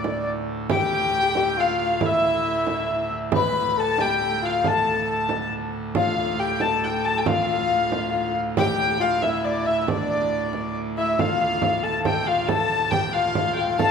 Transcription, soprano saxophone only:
0.71 G4
1.36 G4
1.58 F4
2.02 E4
3.34 B4
3.77 A4
4.00 G4
4.43 F4
4.65 A4
5.96 F4
6.19 F4
6.39 G4
6.61 A4
7.27 F4
8.13 F4
8.58 G4
9.00 F4
9.23 E4
9.87 D4
10.98 E4
11.19 F4
11.41 F4
11.84 A4
12.28 F4
12.50 A4
12.93 G4
13.14 F4
13.79 A4

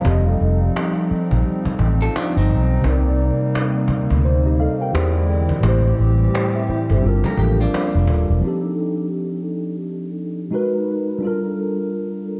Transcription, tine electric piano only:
Already playing: F5
0.02 F3 C4
0.06 G4 A4
0.10 D#5
2.81 C3 C4
2.85 D#4 A#4
2.89 D5
4.25 D#4 C5
4.46 G4 D#5
4.60 A4 F5
4.81 A#4 G5
4.92 E3 E4 G4 G#4 C5
4.97 D5
5.60 A2 A3
5.64 E4 G4
5.69 C5
6.34 G5
6.56 G4 E5
6.69 E4 C5
6.90 C4 A4
7.00 G3 D4
7.04 F4 A4
7.08 A#4
8.39 F3 C4 D4
8.44 D#4 G4 A4
10.51 G#3 D#4 F#4 A#4
10.55 B4
11.18 G3 D4
11.23 F4 A4
11.27 A#4

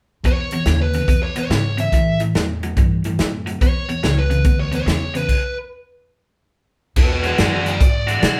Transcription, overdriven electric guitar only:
0.25 E2 B2
0.53 E2 B2
0.67 E2 C#3
0.95 E2 C#3
1.08 E2 B2
1.36 E2 B2
1.51 E2 C#3
1.77 E2 C#3
1.94 A2 E3
2.20 A2 E3
2.35 A2 F#3
2.63 A2 F#3
2.78 A2 E3
3.05 A2 E3
3.20 A2 F#3
3.46 A2 F#3
3.62 E2 B2
3.89 E2 B2
4.03 E2 C#3
4.30 E2 C#3
4.45 E2 B2
4.71 E2 B2
4.86 E2 C#3
5.14 E2 C#3
7.23 E3 G#3 D4 F#4
7.39 E3 G#3 D4 F#4
8.07 E3 G#3 D4 F#4
8.23 E3 G#3 D4 F#4

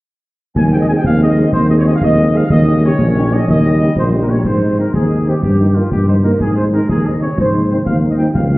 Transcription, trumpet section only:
0.56 G#5
0.73 G5
0.82 D#5
0.88 G#5
0.98 G5
1.05 F5
1.22 D#5
1.53 C5
1.70 D#5
1.79 C#5
1.87 D#5
1.96 F5
2.03 D#5
2.35 F5
2.52 D#5
2.85 C#5
3.33 D#5
3.50 D#5
3.98 C5
4.21 A#4
4.29 C#5
4.45 C5
4.79 A#4
4.95 G#4
5.28 G4
5.42 G4
5.74 F4
5.91 G4
6.08 C5
6.23 A#4
6.40 G#4
6.56 C5
6.73 A#4
6.89 G#4
7.05 D#5
7.22 C#5
7.39 C5
7.70 C5
7.85 F5
8.10 D#5
8.17 G5
8.34 F5

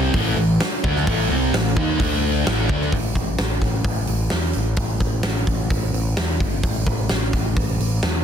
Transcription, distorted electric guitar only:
Already playing: C3 G3 C4
0.14 A2 E3 A3
0.38 A2 E3
0.84 D3 A3 D4
1.07 A2 E3 A3
1.30 C3 G3 C4
1.54 A2 E3
1.77 D#3 A#3 D#4
1.99 D3 A3 D4
2.46 A2 E3 A3
2.69 D3 A3 D4

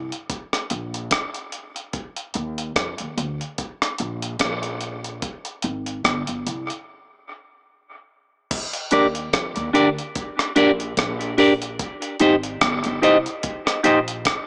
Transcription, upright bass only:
Already playing: C2
0.71 A#1
2.35 D#2
2.76 F2
3.00 D#2
3.17 D2
4.00 A#1
4.40 A#1
5.64 G#1
6.05 G1
6.29 G1
6.46 C2
8.93 D#2
9.34 F2
9.57 D#2
9.75 D2
10.57 A#1
10.98 A#1
12.21 G#1
12.62 G1
12.86 G1
13.03 C2
13.85 A#1

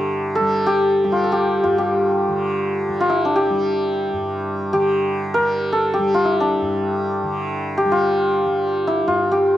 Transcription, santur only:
Already playing: D4 E4 G4 A4
0.35 A4
0.66 G4
1.04 G4
1.12 F4
1.24 A4
1.32 G4
1.64 F4
1.78 G4
3.00 F4
3.10 E4
3.25 D4
3.36 G4
4.73 G4
5.34 A#4
5.72 A4
5.94 G4
6.14 F4
6.25 E4
6.40 D4
7.78 G4
7.92 F4
8.87 E4
9.08 F4
9.32 G4

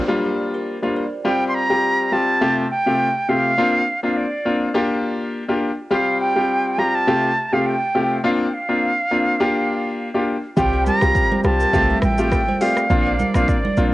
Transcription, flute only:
1.25 G5
1.48 C6
1.55 A#5
2.13 A5
2.71 G5
3.29 F5
4.04 F5
4.17 D5
5.92 F5
6.21 G5
6.79 A#5
6.95 A5
7.53 F5
7.66 G5
8.25 F5
8.47 G5
8.54 F5
10.57 G5
10.87 A#5
11.45 A5
12.03 G5
12.61 F5
13.36 F5
13.49 D5

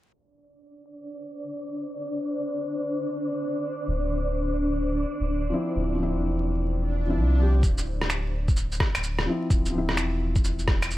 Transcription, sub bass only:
3.88 D1
5.20 D1
5.76 D1
6.14 E1
7.16 C2
8.95 D1
9.50 D1
9.89 E1

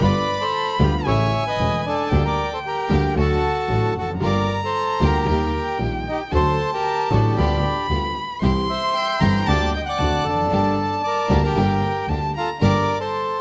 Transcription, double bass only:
0.01 G1
0.80 D2
1.07 A1
1.58 E1
2.12 D2
2.91 D2
3.17 D2
3.69 A1
3.96 F1
4.22 G1
5.01 D2
5.28 D#2
5.80 A#1
6.34 D2
7.11 A1
7.39 D2
7.89 D2
8.43 C2
9.22 G1
9.48 D2
10.00 D2
10.26 F1
10.52 G1
11.30 D2
11.56 G1
12.08 D2
12.63 G1

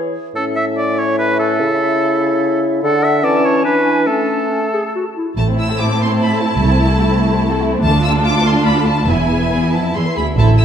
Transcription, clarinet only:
Already playing: E4
0.35 C#4
1.60 E4
2.83 D4
3.23 C#4
3.65 D4
4.06 C#4
4.50 C#4
4.74 G#4
4.96 F#4
5.17 E4

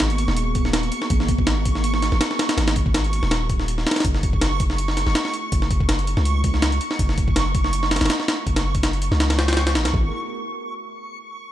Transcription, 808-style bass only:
Already playing: G#1
0.28 D#1
1.10 G#1
2.12 G#1
2.57 G#1
3.23 D#1
4.05 F#1
5.07 F#1
5.52 F#1
6.17 C#2
6.99 F#1
8.01 F#1
8.47 F#1
9.11 C#2
9.75 A1
9.85 C#2
9.94 G#1

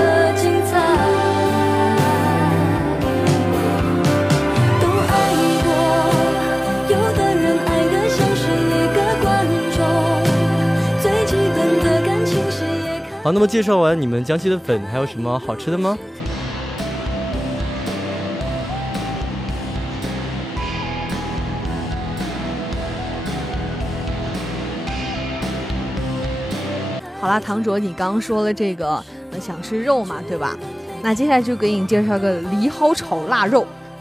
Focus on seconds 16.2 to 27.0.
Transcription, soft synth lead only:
16.79 E5
17.32 D5
18.40 E5
18.68 G5
20.56 B5
20.82 G#5
21.63 F#5
22.17 E5
22.71 E5
22.98 F#5
23.53 F#5
23.81 E5
24.87 G5
25.14 E5
25.97 C5
26.52 D5
26.78 E5

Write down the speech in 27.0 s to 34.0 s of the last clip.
好啦，唐卓，你刚刚说了这个，呃想吃肉嘛，对吧？那接下来就给你介绍个梨蒿炒腊肉。